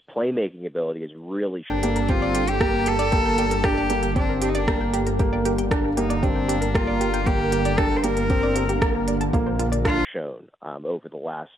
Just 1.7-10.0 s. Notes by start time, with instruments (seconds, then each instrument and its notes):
Already playing: detuned saw bass G1, analog synth pad D3 A#3 C4 G4 A4 C5, cello D4
1.70 synth arpeggio sound G5
1.83 felt piano A#3, synth arpeggio sound G4, closed hi-hat
1.96 synth arpeggio sound A#4, closed hi-hat
2.09 felt piano C4, cello F4, synth arpeggio sound G4, kick, closed hi-hat
2.22 synth arpeggio sound D5
2.35 synth arpeggio sound G4, closed hi-hat
2.48 cello G4, synth arpeggio sound G5, closed hi-hat
2.61 felt piano A#3, synth arpeggio sound G4, kick, cross-stick, closed hi-hat
2.74 synth arpeggio sound A#4
2.86 synth arpeggio sound G4, cello A4, closed hi-hat
2.99 synth arpeggio sound D5, closed hi-hat
3.12 felt piano A#3, synth arpeggio sound G4, kick, closed hi-hat
3.25 synth arpeggio sound G5
3.38 synth arpeggio sound G4, closed hi-hat
3.51 synth arpeggio sound A#4, closed hi-hat
3.64 felt piano D4, synth arpeggio sound G4, cello G4, kick, cross-stick, closed hi-hat
3.77 synth arpeggio sound D5
3.90 felt piano A#3, synth arpeggio sound G4, closed hi-hat
4.03 synth arpeggio sound G5, closed hi-hat
4.16 felt piano C4, cello D4, synth arpeggio sound G4, kick, closed hi-hat
4.29 synth arpeggio sound A#4
4.42 cello D4, synth arpeggio sound G4, closed hi-hat
4.49 cello D#4
4.55 cello D4, synth arpeggio sound D5, closed hi-hat
4.68 felt piano A#3, synth arpeggio sound G4, kick, cross-stick, closed hi-hat
4.81 synth arpeggio sound G5
4.94 synth arpeggio sound G4, closed hi-hat
5.07 synth arpeggio sound A#4, closed hi-hat
5.19 felt piano A#3, synth arpeggio sound G4, kick, closed hi-hat
5.33 synth arpeggio sound D5
5.45 synth arpeggio sound G4, analog synth pad A#4, closed hi-hat
5.58 synth arpeggio sound G5, closed hi-hat
5.71 felt piano D4, synth arpeggio sound G4, kick, cross-stick, closed hi-hat
5.84 synth arpeggio sound A#4
5.97 felt piano A#3, cello D#4, synth arpeggio sound G4, closed hi-hat
6.10 synth arpeggio sound D5, closed hi-hat
6.23 felt piano C4, cello D4, synth arpeggio sound G4, kick, closed hi-hat
6.36 synth arpeggio sound G5
6.48 synth arpeggio sound G4, closed hi-hat
6.61 synth arpeggio sound A#4, closed hi-hat
6.75 felt piano A#3, cello F4, synth arpeggio sound G4, kick, cross-stick, closed hi-hat
6.87 synth arpeggio sound D5
7.01 synth arpeggio sound G4, closed hi-hat
7.14 synth arpeggio sound G5, closed hi-hat
7.26 felt piano A#3, synth arpeggio sound G4, cello G4, kick, closed hi-hat
7.40 synth arpeggio sound A#4
7.52 synth arpeggio sound G4, closed hi-hat
7.65 synth arpeggio sound D5, closed hi-hat
7.78 felt piano D4, synth arpeggio sound G4, cello A4, kick, cross-stick, closed hi-hat
7.91 synth arpeggio sound G5
7.97 cello C5
8.03 felt piano A#3, synth arpeggio sound G4, cello A#4, closed hi-hat
8.17 synth arpeggio sound A#4, closed hi-hat
8.30 felt piano C4, synth arpeggio sound G4, kick, closed hi-hat
8.43 synth arpeggio sound D5
8.56 synth arpeggio sound G4, closed hi-hat
8.69 synth arpeggio sound G4, closed hi-hat
8.82 felt piano A#3, synth arpeggio sound A#4, kick, cross-stick, closed hi-hat
8.95 synth arpeggio sound A#4
9.08 synth arpeggio sound D5, closed hi-hat
9.21 synth arpeggio sound A5, closed hi-hat
9.33 detuned saw bass A#1, felt piano A#3, synth arpeggio sound F4, kick, closed hi-hat
9.46 synth arpeggio sound C5
9.59 synth arpeggio sound F4, analog synth pad F4, closed hi-hat
9.72 synth arpeggio sound D5, closed hi-hat
9.81 analog synth pad C5
9.85 felt piano D4, synth arpeggio sound F4, cello F4, kick, cross-stick, closed hi-hat
9.98 synth arpeggio sound F5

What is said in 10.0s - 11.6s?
shown um, over the last